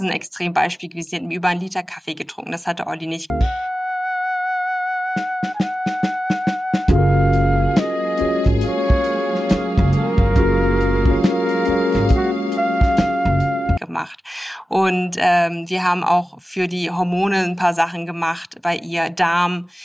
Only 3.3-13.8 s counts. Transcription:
Already playing: C4 D#4 F#4 G#4 A#4 F5
3.41 F#5, kick, crash
5.16 snare
5.43 snare
5.55 G#5
5.60 F#5, snare
5.86 snare
6.03 snare
6.30 snare
6.47 snare
6.74 snare
6.88 F#1 F#3 G#3 A#3 C#4 F4 F#4 G#4 A4 F5, kick, closed hi-hat
6.98 A#4
7.33 closed hi-hat
7.76 D#5, snare, closed hi-hat
8.17 C#4 F4 F#4 G#4, muted upright bass stroke, closed hi-hat
8.22 C#5
8.44 G#1, kick, closed hi-hat
8.61 C#4 G#4 F5, closed hi-hat
8.66 C#5
8.90 kick
9.04 closed hi-hat
9.35 snare
9.49 muted upright bass stroke, snare, closed hi-hat
9.78 F#1, kick
9.93 closed hi-hat
9.97 A#4
10.18 G1, kick
10.36 F#1 C#4 F4 F#4 G#4 F5, kick, closed hi-hat
10.40 A#4
10.81 closed hi-hat
11.05 C#4 F4 F#4 G#4, kick
11.10 C#5
11.24 A#4, snare, closed hi-hat
11.49 closed hi-hat
11.65 C#4 F#4 G#4 F5, muted upright bass stroke, closed hi-hat
11.70 C#5
11.92 G#1, snare, closed hi-hat
12.09 kick, closed hi-hat
12.15 F#4
12.52 closed hi-hat
12.58 F5
12.81 kick, snare
12.97 muted upright bass stroke, snare, closed hi-hat
13.25 F#1
13.40 closed hi-hat
13.69 E2

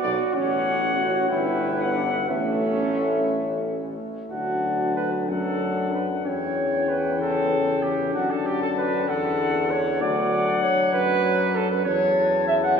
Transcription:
Already playing: F#4 D5
0.02 B1 B3 D5
0.34 A1 C#4 C#5 F#5
0.97 F#4
1.29 G1 B3 E4 B4 G5
1.79 F#5
1.95 D4
2.29 A1 A3 C#4 A4 E5
4.31 D2 F#3 D4 F#4 A5
4.96 B4
5.28 F#2 D4 A4 F#5
5.93 B4
6.25 E2 E3 C#4 C#5 G5
6.89 B4
7.20 C#3 A4
7.83 G4
8.13 F#2 D3 D4 F#4 A5
8.30 A4
8.46 G4
8.62 A4
8.77 B4
9.08 E2 A4 F#5
9.71 C#5
10.01 D2 F#3 D5 F#5
10.63 C#5
10.93 F#2 B4
11.55 A4
11.71 B4
11.85 E2 C#5 A5
12.47 E5
12.63 F#5

